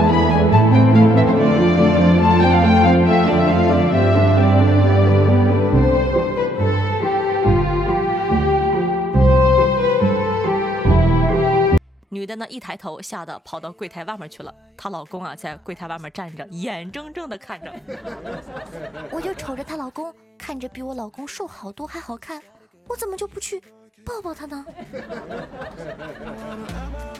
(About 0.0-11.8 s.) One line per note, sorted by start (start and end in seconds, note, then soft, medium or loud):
0.00 0.50 E2 soft
0.09 0.30 D3 soft
0.09 0.30 B3 soft
0.09 0.30 E4 soft
0.09 0.30 G#4 soft
0.09 0.30 B5 soft
0.30 0.52 E3 soft
0.30 0.52 G#3 soft
0.30 0.52 D4 soft
0.30 0.52 B4 soft
0.30 0.39 G#5 soft
0.51 1.36 A2 soft
0.51 0.71 A3 soft
0.51 0.71 E4 soft
0.51 0.71 A4 soft
0.51 0.60 A5 soft
0.72 0.94 E3 soft
0.72 0.94 C4 soft
0.72 0.94 C5 soft
0.72 0.81 G5 soft
0.93 1.15 A3 soft
0.93 1.15 E4 soft
0.93 1.15 A4 soft
0.93 1.03 F5 soft
1.14 1.36 E3 soft
1.14 1.36 C4 soft
1.14 1.36 C5 soft
1.14 1.20 E5 soft
1.27 1.31 C5 soft
1.36 3.90 F2 soft
1.36 1.55 D3 soft
1.36 1.55 A3 soft
1.36 1.56 F4 soft
1.36 1.56 A4 soft
1.36 2.19 D5 medium
1.57 1.78 F3 soft
1.57 1.78 D4 soft
1.57 1.77 F4 soft
1.78 2.00 D3 soft
1.78 2.00 A3 soft
1.78 1.99 F4 soft
1.78 1.99 A4 soft
1.99 2.21 F3 soft
1.99 2.21 D4 soft
1.99 2.20 F4 soft
2.21 2.40 A3 soft
2.21 2.40 F4 soft
2.21 2.40 A4 soft
2.21 2.41 A5 medium
2.41 2.63 F3 soft
2.41 2.63 C4 soft
2.41 2.63 C5 soft
2.41 2.52 G5 soft
2.54 2.64 F5 soft
2.63 2.84 A3 soft
2.63 2.84 F4 soft
2.63 2.84 A4 soft
2.63 2.85 G5 medium
2.84 3.04 F3 soft
2.84 3.06 C4 soft
2.84 3.06 C5 soft
2.84 2.92 F5 soft
3.06 3.26 F3 soft
3.06 3.26 A3 soft
3.06 3.26 F4 soft
3.06 3.26 A4 soft
3.06 3.27 E5 soft
3.27 3.49 D3 soft
3.27 3.49 F3 soft
3.27 3.49 D4 soft
3.27 3.48 F4 soft
3.27 3.38 D5 soft
3.38 3.49 E5 soft
3.49 3.71 F3 soft
3.49 3.71 A3 soft
3.49 3.70 F4 soft
3.49 3.71 A4 soft
3.49 3.71 F5 soft
3.71 3.94 D3 soft
3.71 3.94 F3 soft
3.71 3.93 D4 soft
3.71 3.94 F4 soft
3.71 3.94 D5 soft
3.93 5.50 G2 soft
3.93 4.15 G3 soft
3.93 4.14 C4 soft
3.93 4.15 C4 soft
3.93 4.14 G4 soft
3.93 4.37 E5 soft
4.16 4.39 D3 soft
4.16 4.39 D4 soft
4.16 4.39 C5 soft
4.38 4.61 G3 soft
4.38 4.61 C4 soft
4.38 4.61 G4 soft
4.38 5.51 D5 soft
4.61 4.84 D3 soft
4.61 4.84 D4 soft
4.61 4.84 C5 soft
4.84 5.05 G3 soft
4.84 5.05 B3 soft
4.84 5.05 G4 soft
5.06 5.28 D3 soft
5.06 5.27 G3 soft
5.06 5.29 D4 soft
5.06 5.29 B4 soft
5.28 5.49 G3 soft
5.28 5.51 B3 soft
5.28 5.51 G4 soft
5.50 5.73 D3 soft
5.50 5.73 G3 soft
5.50 5.73 D4 soft
5.50 5.73 B4 soft
5.73 6.07 C2 soft
5.73 6.07 C3 soft
5.73 6.34 C5 soft
6.16 6.48 E3 soft
6.16 6.48 G4 soft
6.16 6.48 C6 soft
6.37 6.45 B4 soft
6.59 6.93 G2 soft
6.59 7.02 A4 soft
7.02 7.34 E3 soft
7.02 7.44 G4 soft
7.02 7.34 G4 soft
7.02 7.35 C6 soft
7.45 7.80 G1 soft
7.45 7.79 G2 soft
7.45 7.89 F4 soft
7.88 8.21 F3 soft
7.88 8.95 G4 soft
7.88 8.21 G4 soft
7.88 8.21 B5 soft
8.31 8.65 D2 soft
8.74 9.06 F3 soft
8.74 9.06 G4 soft
8.74 9.05 B5 soft
9.16 9.50 C2 soft
9.16 9.51 C2 soft
9.16 9.77 C5 soft
9.59 9.91 E3 soft
9.59 9.91 G4 soft
9.59 9.91 C6 soft
9.81 10.03 B4 soft
10.02 10.36 G2 soft
10.02 10.45 A4 soft
10.44 10.77 E3 soft
10.44 10.77 G4 soft
10.44 10.88 G4 soft
10.44 10.77 C6 soft
10.88 11.21 E1 soft
10.88 11.21 E2 soft
10.88 11.30 E4 soft
11.30 11.62 E3 soft
11.30 11.62 G4 soft
11.30 11.78 G4 medium
11.30 11.62 C6 soft
11.73 11.78 E2 soft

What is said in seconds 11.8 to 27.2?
女的呢，一抬头，吓得跑到柜台外面去了。她老公啊，在柜台外面站着，眼睁睁的看着。我就瞅着她老公，看着比我老公瘦好多还好看，我怎么就不去抱抱他呢？